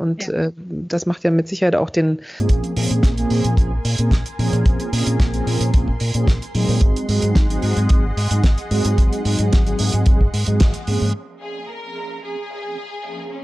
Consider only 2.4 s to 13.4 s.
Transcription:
Already playing: analog polysynth F3 A#3 C4 C#4 G#4
2.49 fingered electric bass A#1, analog synth pad A#4 G#5 C6, kick, closed hi-hat
2.64 closed hi-hat
2.76 fingered electric bass A#2, analog polysynth F3 A#3 C4 C#4 G#4, open hi-hat
2.91 fingered electric bass A#2, closed hi-hat
3.03 fingered electric bass A#1, kick, snare, closed hi-hat
3.17 analog polysynth F3 A#3 C4 C#4 G#4, closed hi-hat
3.30 fingered electric bass A#2, open hi-hat
3.44 fingered electric bass A#2, closed hi-hat
3.57 fingered electric bass A#1, analog polysynth F3 A#3 C4 C#4 G#4, kick, closed hi-hat
3.85 fingered electric bass A#2, open hi-hat
3.98 fingered electric bass A#2, analog polysynth F3 A#3 C4 C#4 G#4, closed hi-hat
4.11 fingered electric bass A#1, kick, snare, closed hi-hat
4.26 closed hi-hat
4.38 fingered electric bass A#2, analog polysynth F3 A#3 C4 C#4 G#4, open hi-hat
4.53 fingered electric bass A#2, closed hi-hat
4.66 fingered electric bass A#1, kick, closed hi-hat
4.80 closed hi-hat
4.92 fingered electric bass A#2, analog polysynth F3 A#3 C4 C#4 G#4, open hi-hat
5.06 fingered electric bass A#2, closed hi-hat
5.20 fingered electric bass A#1, kick, snare, closed hi-hat
5.33 analog polysynth F3 A#3 C4 C#4 G#4, closed hi-hat
5.47 fingered electric bass A#2, open hi-hat
5.61 fingered electric bass A#2, closed hi-hat
5.73 fingered electric bass A#1, analog polysynth F3 A#3 C4 C#4 G#4, kick, closed hi-hat
5.88 kick
6.00 fingered electric bass A#2, open hi-hat
6.14 fingered electric bass A#2, analog polysynth F3 A#3 C4 C#4 G#4, closed hi-hat
6.28 fingered electric bass A#1, kick, snare, closed hi-hat
6.42 closed hi-hat
6.54 fingered electric bass A#2, analog polysynth F#3 G#3 C4 D#4 G#4, open hi-hat
6.69 fingered electric bass A#2, open hi-hat
6.81 fingered electric bass G#1, analog synth pad G#4 D#5 F#5, kick, closed hi-hat
6.96 closed hi-hat
7.08 fingered electric bass G#2, analog polysynth F#3 G#3 C4 D#4 G#4, open hi-hat
7.22 fingered electric bass G#2, closed hi-hat
7.35 fingered electric bass G#1, kick, snare, closed hi-hat
7.49 analog polysynth F#3 G#3 C4 D#4 G#4, closed hi-hat
7.62 fingered electric bass G#2, open hi-hat
7.77 fingered electric bass G#2, closed hi-hat
7.89 fingered electric bass G#1, analog polysynth F#3 G#3 C4 D#4 G#4, kick, closed hi-hat
8.17 fingered electric bass G#2, open hi-hat
8.30 fingered electric bass G#2, analog polysynth F#3 G#3 C4 D#4 G#4, closed hi-hat
8.44 fingered electric bass G#1, kick, snare, closed hi-hat
8.58 closed hi-hat
8.70 fingered electric bass G#2, analog polysynth F#3 G#3 C4 D#4 G#4, open hi-hat
8.85 fingered electric bass G#2, closed hi-hat
8.98 fingered electric bass G#1, kick, closed hi-hat
9.13 closed hi-hat
9.25 fingered electric bass G#2, analog polysynth F#3 G#3 C4 D#4 G#4, open hi-hat
9.39 fingered electric bass G#2, closed hi-hat
9.53 fingered electric bass G#1, kick, snare, closed hi-hat
9.66 analog polysynth F#3 G#3 C4 D#4 G#4, closed hi-hat
9.79 fingered electric bass G#2, open hi-hat
9.92 fingered electric bass G#2, closed hi-hat
10.06 fingered electric bass G#1, analog polysynth F#3 G#3 C4 D#4 G#4, kick, closed hi-hat
10.21 kick
10.33 fingered electric bass G#2, open hi-hat
10.46 fingered electric bass G#2, analog polysynth F#3 G#3 C4 D#4 G#4, closed hi-hat
10.60 fingered electric bass G#1, kick, snare, closed hi-hat
10.74 closed hi-hat
10.87 fingered electric bass G#2, analog polysynth F3 A#3 C4 C#4 G#4, open hi-hat
11.01 fingered electric bass G#2, open hi-hat
11.14 analog synth pad G#4 A#5 C6
11.41 analog polysynth F3 A#3 C4 C#4 G#4, violin section G#4, open hi-hat
11.69 violin section A#4
11.82 analog polysynth F3 A#3 C4 C#4 G#4
11.95 open hi-hat
12.22 analog polysynth F3 A#3 C4 C#4 G#4, violin section G#4
12.50 open hi-hat
12.63 analog polysynth F3 A#3 C4 C#4 G#4
13.03 analog polysynth F3 A#3 C4 C#4 G#4, open hi-hat
13.31 violin section C#4

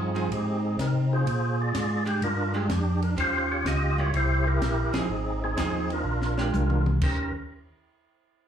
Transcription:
Already playing: tonewheel organ G2 C4 D#4 F4 G#4
0.15 hollow-body jazz guitar F3 C4 D#4 G#4, tonewheel organ F4, ride
0.31 tonewheel organ G#2 C4 D#4 G4, kick, ride
0.65 tonewheel organ G#4
0.79 tonewheel organ C3 A#4, kick, snare, hi-hat pedal, ride
1.13 tonewheel organ F4 G#4 C5
1.26 tonewheel organ A#2, kick, ride
1.60 tonewheel organ D5
1.74 tonewheel organ G#2 D5, kick, snare, hi-hat pedal, ride
2.05 hollow-body jazz guitar G#3 D4 G4, tonewheel organ G4, ride
2.22 tonewheel organ G2 D4 F4 A#4, kick, ride
2.54 hollow-body jazz guitar G#3 D4 G4, tonewheel organ G#4
2.68 tonewheel organ F2 F4 G4, kick, snare, hi-hat pedal, ride
3.02 tonewheel organ A#4, ride
3.17 tonewheel organ D#2 F4 C5, hollow-body jazz guitar D#3 C#4 G4 C5, kick, ride
3.21 tonewheel organ G4
3.52 tonewheel organ C#5
3.66 tonewheel organ C#2 D#5, kick, snare, hi-hat pedal, ride
3.98 hollow-body jazz guitar G3 A#3 E4, tonewheel organ C#5
4.14 tonewheel organ C2 E4 G4 C5, kick, ride
4.47 tonewheel organ E4 G4 A#4
4.62 tonewheel organ A#1, kick, snare, hi-hat pedal, ride
4.93 tonewheel organ A#1 C4 D#4 G#4, hollow-body jazz guitar F3 C4 D#4 G#4, snare, ride
5.09 tonewheel organ G#1
5.44 tonewheel organ C4 D#4 G#4
5.57 tonewheel organ D#2, hollow-body jazz guitar F3 C4 D#4 G#4, kick, snare, hi-hat pedal, ride
5.90 tonewheel organ D4 F4 A#4, ride
6.05 tonewheel organ A#1
6.22 snare
6.37 hollow-body jazz guitar G#3 D4 G4, snare
6.54 tonewheel organ C2, hi-hat pedal, high tom
6.70 mid tom
6.86 mid tom
7.02 tonewheel organ D#2 A#4, hollow-body jazz guitar D#3 C#4 G4 C5, kick, crash

